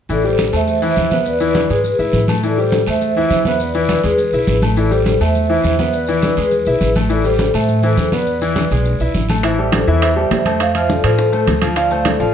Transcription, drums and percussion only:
0.09 high conga, long guiro, maracas
0.25 high conga
0.38 high conga, short guiro, maracas
0.53 high conga, short guiro, maracas
0.67 high conga, long guiro, maracas
0.82 high conga, maracas
0.96 high conga, short guiro, maracas
1.11 high conga, short guiro, maracas
1.25 high conga, long guiro, maracas
1.40 high conga, maracas
1.55 high conga, short guiro, maracas
1.69 high conga, short guiro, maracas
1.84 high conga, long guiro, maracas
1.99 high conga, maracas
2.13 high conga, short guiro, maracas
2.28 high conga, short guiro, maracas
2.43 high conga, long guiro, maracas
2.58 high conga
2.72 high conga, short guiro, maracas
2.86 high conga, short guiro, maracas
3.01 high conga, long guiro, maracas
3.16 high conga
3.31 high conga, short guiro, maracas
3.45 high conga, short guiro, maracas
3.60 high conga, long guiro, maracas
3.74 high conga, maracas
3.89 high conga, short guiro, maracas
4.03 high conga, short guiro, maracas
4.18 high conga, long guiro, maracas
4.33 high conga, maracas
4.47 high conga, short guiro, maracas
4.62 high conga, short guiro, maracas
4.76 high conga, long guiro, maracas
4.91 high conga, maracas
5.06 high conga, short guiro, maracas
5.20 high conga, short guiro, maracas
5.35 high conga, long guiro, maracas
5.50 high conga
5.64 high conga, short guiro, maracas
5.79 high conga, short guiro, maracas
5.93 high conga, long guiro, maracas
6.07 high conga, maracas
6.22 high conga, short guiro, maracas
6.36 high conga, short guiro, maracas
6.51 high conga, long guiro, maracas
6.66 high conga, maracas
6.81 high conga, short guiro, maracas
6.95 high conga, short guiro, maracas
7.09 high conga, long guiro, maracas
7.24 high conga, maracas
7.39 high conga, short guiro, maracas
7.54 high conga, short guiro, maracas
7.68 high conga, long guiro, maracas
7.83 high conga, maracas
7.97 high conga, short guiro, maracas
8.12 high conga, short guiro, maracas
8.27 high conga, long guiro, maracas
8.41 high conga, maracas
8.56 high conga, short guiro, maracas
8.71 high conga, short guiro, maracas
8.85 high conga, long guiro, maracas
9.00 high conga, maracas
9.14 high conga, short guiro, maracas
9.29 high conga, short guiro, maracas
9.43 high bongo, high conga, high timbale, maracas
9.58 high bongo, high conga
9.72 high bongo, high conga, high timbale, maracas
9.88 high bongo, high conga, maracas
10.02 high bongo, high conga, high timbale, maracas
10.17 high bongo, high conga
10.31 high bongo, low bongo, high conga, high timbale, low timbale, maracas
10.46 high conga, high timbale, maracas
10.60 high bongo, high conga, high timbale, maracas
10.75 high bongo, high conga, high timbale
10.89 high bongo, high conga, maracas
11.04 high bongo, high timbale, maracas
11.18 high bongo, high conga, maracas
11.32 high bongo, high conga, maracas
11.47 high bongo, low bongo, high conga, high timbale, maracas
11.62 high conga, high timbale, maracas
11.76 high bongo, high conga, high timbale, maracas
11.91 high bongo, high conga, maracas
12.05 high bongo, high conga, high timbale, maracas
12.20 high bongo, high conga, maracas

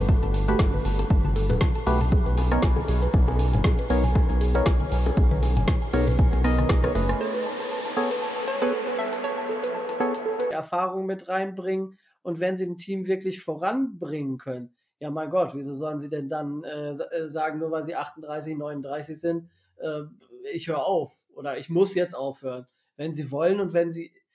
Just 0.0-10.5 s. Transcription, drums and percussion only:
0.09 kick, high bongo
0.23 closed hi-hat
0.34 open hi-hat
0.48 closed hi-hat
0.59 kick, snare, high bongo
0.74 high conga
0.85 open hi-hat
0.99 closed hi-hat, high bongo
1.10 kick
1.25 high conga
1.36 open hi-hat
1.50 closed hi-hat, high bongo, low conga
1.61 kick, snare, high conga
1.75 closed hi-hat
1.87 open hi-hat, high bongo
2.01 open hi-hat, low conga
2.12 kick
2.26 closed hi-hat
2.37 open hi-hat, high bongo
2.52 cross-stick, closed hi-hat
2.62 kick, snare
2.76 high bongo, high conga
2.88 open hi-hat
3.02 closed hi-hat
3.14 kick
3.28 high bongo
3.39 open hi-hat
3.53 closed hi-hat, low conga
3.64 kick, snare, high bongo
3.79 closed hi-hat
3.90 open hi-hat
4.04 open hi-hat, low conga
4.16 kick, high bongo
4.30 closed hi-hat
4.41 open hi-hat
4.54 closed hi-hat, high bongo
4.66 kick, snare
4.81 high conga
4.92 open hi-hat
5.06 closed hi-hat, high bongo
5.17 kick
5.31 high conga
5.43 open hi-hat, high bongo
5.57 closed hi-hat, low conga
5.68 kick, snare, high conga
5.82 closed hi-hat
5.93 open hi-hat, high bongo
6.08 open hi-hat, low conga
6.19 kick
6.33 closed hi-hat, high bongo
6.44 cross-stick, open hi-hat
6.58 cross-stick, closed hi-hat, high conga
6.69 kick, cross-stick, snare
6.84 cross-stick, closed hi-hat, high bongo, high conga
6.95 open hi-hat
7.09 cross-stick, closed hi-hat
7.60 closed hi-hat
7.86 closed hi-hat
8.11 closed hi-hat
8.37 closed hi-hat
8.62 closed hi-hat
8.87 closed hi-hat
9.13 closed hi-hat
9.64 closed hi-hat
9.89 closed hi-hat
10.14 closed hi-hat
10.40 closed hi-hat

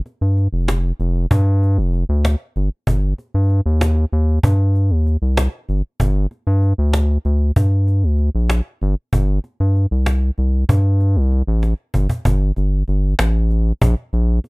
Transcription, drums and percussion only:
0.06 cajon slap
0.37 cajon slap
0.68 cajon slap
1.00 cajon slap
1.31 cajon bass
1.62 cajon slap
1.94 cajon slap
2.25 cajon slap
2.56 cajon slap
2.87 cajon bass
3.18 cajon slap
3.50 cajon slap
3.81 cajon slap
4.12 cajon slap
4.43 cajon bass
4.75 cajon slap
5.06 cajon slap
5.37 cajon slap
5.69 cajon slap
6.00 cajon bass
6.31 cajon slap
6.62 cajon slap
6.93 cajon slap
7.25 cajon slap
7.56 cajon bass
7.87 cajon slap
8.19 cajon slap
8.50 cajon slap
8.81 cajon slap
9.13 cajon bass
9.44 cajon slap
9.75 cajon slap
10.06 cajon slap
10.38 cajon slap
10.69 cajon bass
11.00 cajon slap
11.31 cajon slap
11.63 cajon slap
11.94 cajon bass
12.09 cajon bass
12.25 cajon bass
12.56 cajon slap
12.88 cajon slap
13.19 cajon slap
13.51 cajon slap
13.82 cajon bass
14.13 cajon slap
14.44 cajon slap

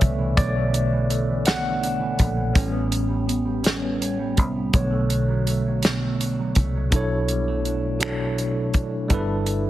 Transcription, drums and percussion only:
0.01 kick, closed hi-hat
0.37 kick, closed hi-hat
0.74 closed hi-hat
1.10 closed hi-hat
1.45 snare, closed hi-hat
1.83 closed hi-hat
2.19 kick, closed hi-hat
2.55 kick, closed hi-hat
2.92 closed hi-hat
3.29 closed hi-hat
3.64 snare, closed hi-hat
4.02 closed hi-hat
4.37 kick, closed hi-hat
4.73 kick, closed hi-hat
5.10 closed hi-hat
5.47 closed hi-hat
5.82 snare, closed hi-hat
6.20 closed hi-hat
6.55 kick, closed hi-hat
6.92 kick, closed hi-hat
7.28 closed hi-hat
7.65 closed hi-hat
8.00 finger snap, closed hi-hat
8.38 closed hi-hat
8.73 kick, closed hi-hat
9.10 kick, closed hi-hat
9.46 closed hi-hat

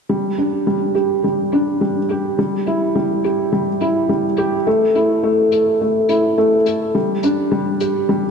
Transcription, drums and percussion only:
0.38 closed hi-hat
0.95 closed hi-hat
1.52 closed hi-hat
2.09 closed hi-hat
2.66 closed hi-hat
3.24 closed hi-hat
3.80 closed hi-hat
4.37 closed hi-hat
4.95 closed hi-hat
5.52 closed hi-hat
6.09 closed hi-hat
6.66 closed hi-hat
7.23 closed hi-hat
7.80 closed hi-hat

